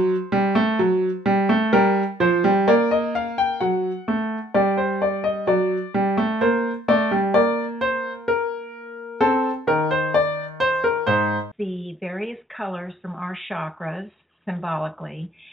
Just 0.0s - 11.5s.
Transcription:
Already playing: F#3 C5
0.32 G3
0.55 A3
0.79 F#3
1.26 G3
1.49 A3
1.73 G3 A#4
2.20 F3 C5
2.44 G3
2.68 A#3 D5
2.91 D#5
3.15 F5
3.38 G5
3.60 F#3 F#5
4.08 A3
4.54 G3 D5
4.77 C5
5.02 D5
5.24 D#5
5.47 F#3 D5
5.94 G3
6.17 A3
6.41 A#3 C5
6.88 A3 D5
7.11 G3
7.34 A#3 D5
7.81 C5
8.28 A#4
9.21 C4 A4
9.67 D#3 A#4
9.91 C5
10.14 D5
10.60 C5
10.84 A#4
11.07 G#2 C5

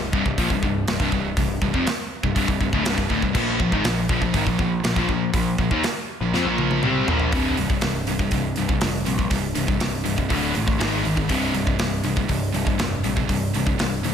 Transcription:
Already playing: C1
0.12 C1 C2 G2, kick
0.25 C1 C2 G2, kick
0.38 A#1 A#2 F3, kick, open hi-hat
0.50 C1 C2 G2, kick
0.63 C1 C2 G2, kick
0.88 C1 C2 G2, snare, open hi-hat
1.00 C1 C2 G2, kick
1.12 C1 C2 G2, kick
1.37 C1 C2 G2, kick, open hi-hat
1.62 C1 C2 G2, kick
1.74 F1 F2 C3, kick
1.87 snare, open hi-hat
2.23 C1 C2 G2, kick
2.36 C1 C2 G2, kick, open hi-hat
2.48 C1 C2 G2, kick
2.61 C1 C2 G2, kick
2.73 D1 D2 A2, kick
2.85 C1 C2 G2, snare, open hi-hat
2.98 C1 C2 G2, kick
3.10 D1 D2 A2, kick
3.22 C1 C2 G2, kick
3.35 A#1 A#2 F3 A#3, kick, crash
3.59 A#1 A#2 F3, kick
3.72 G#1 G#2 D#3, kick
3.84 A#1 A#2 F3, snare, open hi-hat
4.09 A#1 A#2 F3, kick
4.22 A#1 A#2 F3, kick
4.34 G#1 G#2 D#3, kick, open hi-hat
4.47 A#1 A#2 F3, kick
4.59 A#1 A#2 F3, kick
4.84 A#1 A#2 F3, snare, open hi-hat
4.96 A#1 A#2 F3, kick
5.09 A#1 A#2 F3, kick
5.34 A#1 A#2 F3, kick, open hi-hat
5.58 A#1 A#2 F3, kick
5.71 D#2 D#3 A#3, kick
5.84 snare, open hi-hat
6.21 A#1 A#2 F3
6.33 F2 F3 C4, snare
6.45 A#1 A#2 F3 A#3
6.58 high tom
6.71 high tom
6.83 C2 C3 G3 C4, mid tom
7.07 A#1 A#2 F3 A#3, floor tom
7.20 floor tom
7.32 C1 C2 G2 C3, kick, open hi-hat
7.57 C1 C2 G2, open hi-hat
7.70 C2 G2, kick
7.81 C1 C2 G2, snare, open hi-hat
8.06 C1 C2 G2, open hi-hat
8.19 C2 G2, kick
8.31 C1 C2 G2, kick, open hi-hat
8.56 C1 C2 G2, open hi-hat
8.69 C2 G2, kick
8.81 F1 C2 G2, snare, open hi-hat
9.06 A#1 C2 G2, open hi-hat
9.18 C2 G2, kick
9.30 C1 C2 G2, kick, open hi-hat
9.55 C1 C2 G2, open hi-hat
9.68 C2 G2, kick
9.80 C1 C2 G2, snare, open hi-hat
10.05 C1 C2 G2, open hi-hat
10.18 C2 G2, kick
10.29 D1 D2 A2 D3, kick, open hi-hat
10.55 A1 D2 A2, open hi-hat
10.67 D2 A2, kick
10.79 G#1 G#2 D#3 G#3, snare, open hi-hat
11.04 G#1 G#2 D#3, open hi-hat
11.16 G#2 D#3, kick
11.28 C1 C2 G2 C3, kick, open hi-hat
11.54 C1 C2 G2, open hi-hat
11.67 C2 G2, kick
11.79 C1 C2 G2, snare, open hi-hat
12.04 C1 C2 G2, open hi-hat
12.17 C2 G2, kick
12.29 C1 C2 G2, kick, open hi-hat
12.54 C1 C2 G2, open hi-hat
12.67 C2 G2, kick
12.79 F1 C2 G2, snare, open hi-hat
13.04 A#1 C2 G2, open hi-hat
13.17 C2 G2, kick
13.29 C1 C2 G2, kick, open hi-hat
13.54 C1 C2 G2, open hi-hat
13.67 C2 G2, kick
13.79 C1 C2 G2, snare, open hi-hat
14.04 C1 C2 G2, open hi-hat

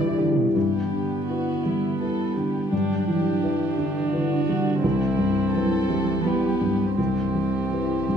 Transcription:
Already playing: G2 D3 G3 E4 G4 B4 D5
0.00 E3 D5
0.08 E4
0.19 D3 G4
0.32 G3
0.37 B2
0.55 G2 E3 B3 G4
0.91 D3
1.28 E4 F#4 B4
1.64 G3 E4
2.00 G3 E4 A4 B4
2.36 D3 G4
2.72 G2 F#3 D4
3.08 E3 D4
3.43 E3 E4 B4
3.78 D3
4.12 D3 E4 F#4 B4
4.48 D3 G3
4.82 C2 E3 C4 E4
5.18 G2
5.53 F#3 E4 A4 B4
5.89 E3 G3
6.25 G3 B3 E4 G4 B4
6.61 G2 F#3
6.97 C2 E3 C4 G4
7.35 G3
7.73 E4 B4
8.08 G2

